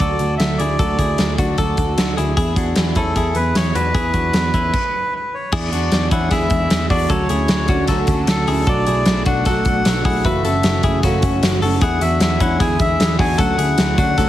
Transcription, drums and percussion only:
0.00 kick medium
0.19 closed hi-hat medium
0.40 snare loud
0.40 closed hi-hat medium
0.60 closed hi-hat medium
0.79 kick loud
0.79 closed hi-hat medium
0.99 kick medium
0.99 closed hi-hat medium
1.18 snare loud
1.18 closed hi-hat medium
1.38 kick medium
1.38 closed hi-hat medium
1.58 kick medium
1.58 closed hi-hat medium
1.77 kick medium
1.77 closed hi-hat medium
1.98 snare loud
1.98 closed hi-hat loud
2.18 closed hi-hat medium
2.37 kick medium
2.37 closed hi-hat medium
2.56 kick medium
2.56 closed hi-hat medium
2.76 snare loud
2.76 closed hi-hat medium
2.95 kick medium
2.95 closed hi-hat medium
3.16 kick medium
3.16 closed hi-hat medium
3.35 closed hi-hat medium
3.55 snare loud
3.55 closed hi-hat medium
3.75 closed hi-hat medium
3.95 kick loud
3.95 closed hi-hat medium
4.14 kick medium
4.14 closed hi-hat medium
4.34 snare loud
4.34 closed hi-hat medium
4.54 kick medium
4.54 closed hi-hat medium
4.74 kick medium
4.74 crash medium
5.52 kick loud
5.52 crash loud
5.73 closed hi-hat medium
5.92 snare loud
5.92 closed hi-hat medium
6.11 kick loud
6.11 closed hi-hat medium
6.31 kick medium
6.31 snare soft
6.31 closed hi-hat medium
6.50 kick loud
6.50 closed hi-hat medium
6.70 snare loud
6.70 closed hi-hat loud
6.90 kick medium
6.90 open hi-hat medium
7.10 kick loud
7.10 closed hi-hat medium
7.29 closed hi-hat medium
7.48 snare loud
7.48 closed hi-hat medium
7.68 kick medium
7.68 closed hi-hat medium
7.88 kick medium
7.88 snare soft
7.88 closed hi-hat medium
8.07 kick loud
8.07 closed hi-hat medium
8.27 snare loud
8.27 closed hi-hat loud
8.47 open hi-hat medium
8.67 kick loud
8.67 closed hi-hat medium
8.87 closed hi-hat medium
9.06 snare loud
9.06 closed hi-hat medium
9.26 kick loud
9.26 closed hi-hat medium
9.45 kick medium
9.45 snare soft
9.45 closed hi-hat medium
9.65 kick medium
9.65 closed hi-hat medium
9.85 snare loud
9.85 closed hi-hat medium
10.05 kick medium
10.05 open hi-hat medium
10.24 kick loud
10.24 closed hi-hat medium
10.45 closed hi-hat medium
10.63 snare loud
10.63 closed hi-hat medium
10.83 kick loud
10.83 closed hi-hat medium
11.03 kick medium
11.03 snare soft
11.03 closed hi-hat medium
11.22 kick loud
11.22 closed hi-hat medium
11.43 snare loud
11.43 closed hi-hat medium
11.62 open hi-hat medium
11.81 kick loud
11.81 closed hi-hat medium
12.01 closed hi-hat medium
12.20 snare loud
12.20 closed hi-hat medium
12.40 kick medium
12.40 closed hi-hat medium
12.60 kick medium
12.60 snare soft
12.60 closed hi-hat medium
12.79 kick medium
12.79 closed hi-hat medium
13.00 snare loud
13.00 closed hi-hat medium
13.19 kick medium
13.19 open hi-hat medium
13.38 kick loud
13.38 closed hi-hat medium
13.59 closed hi-hat medium
13.78 snare loud
13.78 closed hi-hat loud
13.98 kick loud
13.98 closed hi-hat medium
14.18 kick medium
14.18 snare soft
14.18 closed hi-hat medium

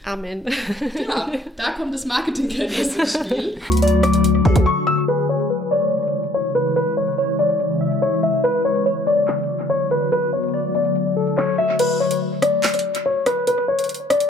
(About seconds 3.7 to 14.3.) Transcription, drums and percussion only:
3.72 closed hi-hat medium
3.77 closed hi-hat medium
3.82 closed hi-hat medium
3.88 closed hi-hat medium
4.03 cross-stick loud
4.03 closed hi-hat medium
4.13 closed hi-hat medium
4.24 closed hi-hat medium
4.45 kick loud
4.56 kick loud
4.56 closed hi-hat medium
5.08 closed hi-hat medium
5.39 closed hi-hat medium
5.71 closed hi-hat medium
5.92 closed hi-hat soft
5.97 closed hi-hat medium
6.02 closed hi-hat medium
6.08 closed hi-hat medium
6.23 closed hi-hat medium
6.55 closed hi-hat medium
6.76 closed hi-hat medium
7.07 closed hi-hat medium
7.13 closed hi-hat medium
7.18 closed hi-hat medium
7.23 closed hi-hat medium
7.39 closed hi-hat medium
7.49 closed hi-hat medium
7.60 closed hi-hat medium
7.91 closed hi-hat medium
8.44 closed hi-hat medium
8.75 closed hi-hat medium
9.07 closed hi-hat medium
9.28 clap loud
9.28 closed hi-hat soft
9.33 closed hi-hat medium
9.38 closed hi-hat medium
9.43 closed hi-hat medium
9.59 closed hi-hat medium
9.91 closed hi-hat medium
10.12 closed hi-hat medium
10.43 closed hi-hat medium
10.48 closed hi-hat medium
10.54 closed hi-hat medium
10.59 closed hi-hat medium
10.75 closed hi-hat medium
10.85 closed hi-hat medium
10.95 closed hi-hat medium
11.27 closed hi-hat medium
11.37 clap loud
11.79 closed hi-hat medium
11.79 crash loud
12.11 closed hi-hat medium
12.42 cross-stick loud
12.42 closed hi-hat medium
12.63 clap loud
12.63 closed hi-hat soft
12.69 closed hi-hat medium
12.74 closed hi-hat medium
12.79 closed hi-hat medium
12.95 closed hi-hat medium
13.26 cross-stick medium
13.26 closed hi-hat medium
13.47 closed hi-hat medium
13.79 closed hi-hat medium
13.84 closed hi-hat medium
13.89 closed hi-hat medium
13.94 closed hi-hat medium
14.10 cross-stick loud
14.10 closed hi-hat medium
14.20 closed hi-hat medium

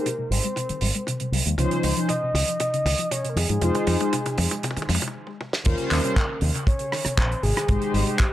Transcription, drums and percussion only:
0.06 closed hi-hat medium
0.06 mid tom medium
0.32 open hi-hat loud
0.43 closed hi-hat medium
0.56 closed hi-hat medium
0.56 mid tom medium
0.69 closed hi-hat medium
0.81 open hi-hat loud
0.95 closed hi-hat medium
1.07 closed hi-hat medium
1.07 mid tom medium
1.20 closed hi-hat soft
1.33 open hi-hat loud
1.46 closed hi-hat medium
1.58 closed hi-hat medium
1.58 mid tom medium
1.71 closed hi-hat soft
1.83 open hi-hat loud
1.83 mid tom medium
1.97 closed hi-hat medium
2.09 closed hi-hat medium
2.09 mid tom medium
2.35 open hi-hat loud
2.35 mid tom medium
2.48 closed hi-hat medium
2.60 closed hi-hat medium
2.60 mid tom medium
2.74 closed hi-hat medium
2.86 open hi-hat loud
2.86 mid tom medium
2.99 closed hi-hat medium
3.11 closed hi-hat medium
3.11 mid tom medium
3.25 closed hi-hat medium
3.37 open hi-hat loud
3.37 mid tom medium
3.49 closed hi-hat medium
3.62 closed hi-hat medium
3.62 mid tom loud
3.75 closed hi-hat medium
3.75 mid tom medium
3.87 open hi-hat loud
3.87 mid tom loud
4.00 closed hi-hat medium
4.00 mid tom medium
4.13 closed hi-hat medium
4.13 mid tom medium
4.26 closed hi-hat soft
4.26 mid tom medium
4.38 open hi-hat loud
4.38 mid tom loud
4.51 closed hi-hat medium
4.51 mid tom medium
4.63 closed hi-hat medium
4.63 mid tom loud
4.71 mid tom loud
4.77 closed hi-hat soft
4.77 mid tom medium
4.82 mid tom medium
4.89 open hi-hat loud
4.89 mid tom loud
4.95 mid tom loud
5.02 closed hi-hat medium
5.02 mid tom medium
5.08 mid tom medium
5.27 high tom soft
5.41 mid tom medium
5.53 snare medium
5.65 kick loud
5.65 closed hi-hat loud
5.65 crash loud
5.78 closed hi-hat medium
5.90 clap medium
5.90 open hi-hat loud
6.04 closed hi-hat medium
6.16 kick loud
6.16 clap loud
6.16 closed hi-hat medium
6.41 open hi-hat loud
6.55 closed hi-hat medium
6.67 kick loud
6.67 closed hi-hat medium
6.79 closed hi-hat medium
6.92 cross-stick medium
6.92 open hi-hat loud
7.05 cross-stick medium
7.05 closed hi-hat medium
7.18 kick loud
7.18 clap loud
7.18 closed hi-hat medium
7.32 closed hi-hat soft
7.43 open hi-hat loud
7.57 cross-stick medium
7.57 closed hi-hat medium
7.69 kick loud
7.69 closed hi-hat medium
7.82 closed hi-hat medium
7.94 open hi-hat loud
8.07 closed hi-hat medium
8.19 kick loud
8.19 clap loud
8.19 closed hi-hat medium

